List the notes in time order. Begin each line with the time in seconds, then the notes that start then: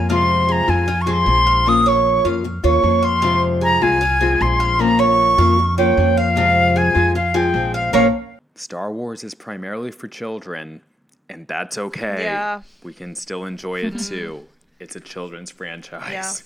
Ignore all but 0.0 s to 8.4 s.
Already playing: F2 G#5
0.09 C3 F3 G#3 C4 F4 C6
0.49 G#4 A#5
0.68 F2 F3 G#3 C4 F4 G#5
0.88 F4, muted nylon-string guitar stroke
1.02 C#6
1.06 F3 G#3 C4 F4 G#4
1.11 C6
1.26 A#1 F3 G#3 C4 F4
1.47 F5
1.66 F3 A#3 C#4 F4 D#6
1.86 C#5 C#6
2.25 F2 A#3 C#4 F4 F5
2.44 muted nylon-string guitar stroke
2.64 D#2 A#3 C#4 F4 C#5 C#6
2.83 F2 F3 A#3 C#4 F4
3.03 F5 C6
3.22 C3 F3 G#3 C4 F4
3.61 G#4 A#5
3.82 C2 F3 G#3 C4 F4 G#5
4.01 F4, muted nylon-string guitar stroke
4.21 F3 G#3 C4 F4 G#4
4.41 A#1 F3 G#3 C4 F4 C6
4.60 F5
4.79 F3 A#3 C#4 F4 A#5
4.99 C#5 C#6
5.38 F2 A#3 C#4 F4 F5
5.59 muted nylon-string guitar stroke
5.78 A#3 C#4 F4 C#5 G5
5.97 F2 F3 A#3 C#4 F4
6.17 F5
6.36 C3 F3 G#3 C4 F4
6.76 G#4 G#5
6.95 F2 F3 G#3 C4 F4
7.15 F4 F5, muted nylon-string guitar stroke
7.34 F3 G#3 C4 F4 G#4 G5
7.54 A#1 F3 G#3 C4 F4
7.74 F5
7.93 A#1 F3 A#3 C#4 A#4 C#5 F5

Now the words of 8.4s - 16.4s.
Star Wars is primarily for children, and that's okay. Yeah. We can still enjoy it too. It's a children's franchise.